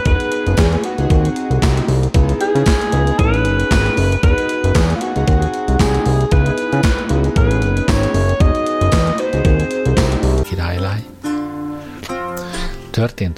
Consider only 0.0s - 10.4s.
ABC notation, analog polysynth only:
X:1
M:4/4
L:1/16
Q:"Swing 16ths" 1/4=115
K:E
V:1 name="Analog polysynth"
[B,DFG]4 z2 [B,DFB] [B,DFG] [^B,DFG]6 z2 | [B,DEG]4 z2 [B,DEG] [B,DEG] [B,CDG]6 z2 | [B,DFG]4 z2 [B,DFG] [B,DFG] [^B,DFG]6 z2 | [B,DEG]4 z2 [B,DEF] [B,DEG] [B,CDG]6 z2 |
[B,DFG]4 z2 [B,DFB] [B,DFG] [^B,DFG]6 z2 |]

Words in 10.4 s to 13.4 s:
királylány. Történt